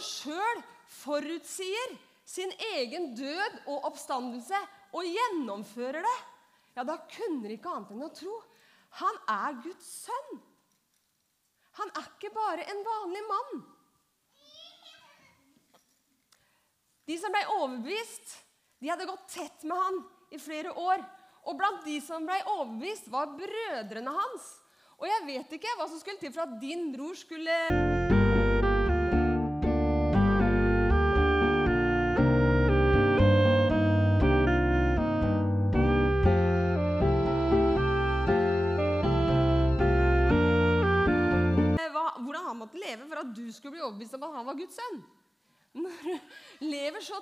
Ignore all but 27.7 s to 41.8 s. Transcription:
27.70 28.06 F1 medium
27.70 28.08 F3 medium
27.70 27.92 A#3 soft
27.70 27.93 D4 medium
27.70 28.13 F4 medium
27.70 27.93 A4 medium
28.10 28.82 G1 medium
28.10 29.09 G3 medium
28.10 28.31 A#3 medium
28.10 28.32 F4 medium
28.10 28.32 A4 medium
28.10 28.61 A#4 medium
28.35 29.07 A#3 medium
28.35 29.08 F4 medium
28.35 29.08 A4 medium
28.62 28.90 G4 medium
28.86 29.10 D2 medium
28.86 29.37 F4 medium
29.11 29.59 D2 medium
29.11 30.11 D3 medium
29.11 29.45 A#3 medium
29.11 29.45 F4 soft
29.11 29.45 A4 medium
29.62 30.10 D2 medium
29.62 30.35 A#3 soft
29.62 30.16 D4 medium
29.62 30.35 F4 medium
29.62 30.35 A4 medium
30.13 30.85 G1 loud
30.13 31.13 G3 medium
30.13 30.42 G4 medium
30.39 31.37 A#3 medium
30.39 31.37 F4 medium
30.39 30.92 F4 medium
30.39 31.37 A4 medium
30.90 31.13 D2 medium
30.90 31.68 G4 medium
31.15 31.62 D2 medium
31.15 32.15 D3 soft
31.41 32.13 A#3 medium
31.41 32.13 F4 medium
31.41 32.13 A4 medium
31.66 32.13 A#1 medium
31.66 32.19 F4 medium
32.17 32.89 C2 medium
32.17 33.16 C3 medium
32.17 32.89 D#3 medium
32.17 32.90 A#3 medium
32.17 32.90 D4 medium
32.17 32.70 A#4 medium
32.69 33.20 G4 loud
32.93 33.17 G2 medium
32.93 33.40 D#3 medium
32.93 33.41 A#3 soft
32.93 33.41 D4 medium
33.19 34.18 G2 medium
33.19 33.66 G2 medium
33.19 33.69 C5 loud
33.44 34.16 D#3 medium
33.44 34.17 A#3 medium
33.70 34.17 G2 loud
33.70 34.24 D#4 medium
34.20 34.92 C2 medium
34.20 35.20 C3 medium
34.20 34.93 D#3 medium
34.20 34.93 A#3 medium
34.20 34.93 D4 medium
34.20 34.46 G4 medium
34.47 34.99 F4 medium
34.96 35.20 G2 medium
34.96 35.69 D#3 soft
34.96 35.69 A#3 soft
34.96 35.47 D#4 medium
35.21 35.69 G2 medium
35.21 36.21 G2 medium
35.72 36.20 C2 medium
35.72 36.06 D#3 soft
35.72 36.06 A#3 medium
35.72 36.06 D4 medium
35.72 36.27 G4 medium
36.23 36.96 F2 medium
36.23 37.23 F3 medium
36.23 36.75 A3 medium
36.23 36.78 F4 medium
36.23 40.26 G4 medium
36.23 36.75 G4 medium
36.23 41.77 A5 medium
36.23 40.26 E6 medium
36.23 41.77 F6 medium
36.76 37.03 D4 medium
37.00 37.24 C2 medium
37.00 37.47 A3 medium
37.00 37.47 E4 soft
37.00 37.78 E4 medium
37.00 37.47 G4 medium
37.25 37.72 C2 medium
37.25 38.25 C3 soft
37.51 38.23 A3 medium
37.51 38.23 E4 medium
37.51 38.23 G4 medium
37.76 38.23 C2 medium
37.76 38.27 G4 loud
38.27 38.99 F2 medium
38.27 39.26 F3 medium
38.27 38.99 A3 medium
38.27 38.74 F4 medium
38.27 39.00 G4 medium
38.78 39.01 D4 medium
39.03 39.27 C2 medium
39.03 39.75 A3 soft
39.03 39.75 E4 medium
39.03 39.76 E4 medium
39.03 39.76 G4 medium
39.28 39.75 C2 medium
39.28 40.27 C3 medium
39.79 40.26 C2 medium
39.79 40.26 A3 medium
39.79 40.32 F4 medium
39.79 40.26 G4 medium
40.29 41.02 F2 medium
40.29 41.29 F3 medium
40.29 40.80 A#3 medium
40.29 41.77 A#3 medium
40.29 40.80 D4 medium
40.29 40.84 A#4 loud
40.29 41.77 D6 medium
40.82 41.07 G4 loud
41.05 41.29 F2 medium
41.05 41.53 A#3 soft
41.05 41.53 D4 medium
41.05 41.53 F4 medium
41.05 41.53 A4 medium
41.31 41.77 F2 medium
41.31 41.77 F3 soft
41.57 41.77 A#3 medium
41.57 41.77 D4 medium
41.57 41.77 A4 medium

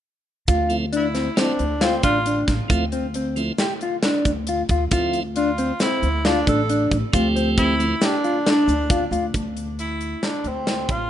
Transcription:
0.48 1.27 D2 medium
0.48 0.74 F4 medium
0.48 kick medium
0.48 closed hi-hat medium
0.48 shaker soft
0.69 0.85 F3 medium
0.69 0.86 A3 medium
0.69 0.86 C4 medium
0.69 0.86 E4 medium
0.69 closed hi-hat medium
0.93 1.06 D4 medium
0.93 1.41 E4 medium
0.93 closed hi-hat medium
1.15 1.28 C4 medium
1.15 snare soft
1.15 closed hi-hat medium
1.15 shaker soft
1.36 1.52 F3 medium
1.36 1.52 A3 soft
1.36 1.53 C4 medium
1.36 1.63 C4 medium
1.36 1.82 D4 medium
1.36 1.53 E4 medium
1.36 snare loud
1.36 closed hi-hat medium
1.36 shaker medium
1.59 1.99 D2 medium
1.59 closed hi-hat medium
1.81 2.03 C4 medium
1.81 1.94 F4 medium
1.81 snare loud
1.81 closed hi-hat medium
2.03 2.43 A1 medium
2.03 2.17 D4 medium
2.03 2.45 F4 medium
2.03 kick medium
2.03 closed hi-hat medium
2.03 shaker soft
2.26 2.52 D4 medium
2.26 closed hi-hat medium
2.48 2.58 A1 medium
2.48 kick medium
2.48 snare soft
2.48 closed hi-hat medium
2.48 shaker soft
2.68 3.49 D2 medium
2.68 2.85 F3 medium
2.68 2.85 A3 medium
2.68 2.86 C4 medium
2.68 2.86 E4 medium
2.68 2.83 F4 medium
2.68 kick medium
2.68 closed hi-hat medium
2.68 shaker soft
2.92 3.06 C4 medium
2.92 closed hi-hat medium
3.14 3.41 C4 medium
3.14 closed hi-hat medium
3.36 3.52 F3 medium
3.36 3.52 A3 medium
3.36 3.53 C4 medium
3.36 3.53 E4 medium
3.36 closed hi-hat medium
3.36 shaker soft
3.58 3.72 G4 medium
3.58 snare medium
3.58 closed hi-hat medium
3.58 shaker medium
3.81 3.95 F4 medium
3.81 closed hi-hat soft
4.03 4.30 D4 medium
4.03 snare loud
4.03 closed hi-hat medium
4.25 4.64 D2 medium
4.25 kick medium
4.25 closed hi-hat medium
4.25 shaker soft
4.47 4.61 F4 medium
4.47 closed hi-hat medium
4.69 4.89 D2 medium
4.69 4.83 F4 medium
4.69 kick medium
4.69 closed hi-hat medium
4.69 shaker soft
4.91 5.70 D2 medium
4.91 5.22 F3 medium
4.91 5.23 A3 medium
4.91 5.23 C4 medium
4.91 5.23 E4 medium
4.91 5.18 F4 medium
4.91 kick medium
4.91 closed hi-hat medium
4.91 shaker soft
5.13 closed hi-hat medium
5.36 5.49 D4 medium
5.36 5.77 F4 medium
5.36 closed hi-hat medium
5.58 5.71 C4 medium
5.58 closed hi-hat medium
5.58 shaker soft
5.80 6.07 C4 medium
5.80 6.27 E4 medium
5.80 snare medium
5.80 closed hi-hat medium
5.80 shaker medium
6.03 6.42 D2 medium
6.03 closed hi-hat soft
6.25 6.47 D4 loud
6.25 6.38 F4 medium
6.25 snare loud
6.25 closed hi-hat medium
6.47 6.86 A1 medium
6.47 6.60 D4 medium
6.47 6.89 A4 medium
6.47 kick medium
6.47 closed hi-hat medium
6.47 shaker soft
6.69 6.95 D4 medium
6.69 closed hi-hat medium
6.91 7.01 A1 medium
6.91 kick medium
6.91 closed hi-hat medium
6.91 shaker soft
7.13 7.92 D2 medium
7.13 7.75 F3 medium
7.13 7.75 A3 medium
7.13 7.75 C4 medium
7.13 7.27 F4 medium
7.13 7.76 G4 medium
7.13 kick loud
7.13 closed hi-hat medium
7.13 shaker medium
7.36 7.49 C4 medium
7.36 closed hi-hat medium
7.58 7.84 C4 medium
7.58 8.06 E4 loud
7.58 kick medium
7.58 closed hi-hat medium
7.79 7.95 F3 medium
7.79 7.95 A3 medium
7.79 7.96 C4 medium
7.79 7.95 E4 medium
7.79 closed hi-hat medium
7.79 shaker soft
8.02 8.47 D4 medium
8.02 8.15 G4 medium
8.02 snare loud
8.02 closed hi-hat medium
8.02 shaker medium
8.24 8.37 F4 medium
8.24 closed hi-hat soft
8.46 8.72 D4 medium
8.46 9.10 D4 medium
8.46 snare loud
8.46 closed hi-hat medium
8.46 shaker soft
8.67 9.07 D2 medium
8.67 closed hi-hat medium
8.67 shaker soft
8.90 9.03 F4 medium
8.90 kick loud
8.90 closed hi-hat medium
9.11 9.31 D2 medium
9.11 9.25 F4 medium
9.11 closed hi-hat medium
9.11 shaker soft
9.34 10.13 D2 medium
9.34 kick medium
9.34 closed hi-hat medium
9.57 closed hi-hat medium
9.79 10.26 E4 medium
9.79 closed hi-hat medium
10.01 closed hi-hat soft
10.23 10.49 D4 medium
10.23 snare medium
10.23 closed hi-hat medium
10.44 10.84 D2 medium
10.44 10.92 C4 medium
10.44 closed hi-hat soft
10.67 snare medium
10.67 closed hi-hat medium
10.89 11.09 A1 medium
10.89 11.09 F4 medium
10.89 kick medium
10.89 closed hi-hat medium

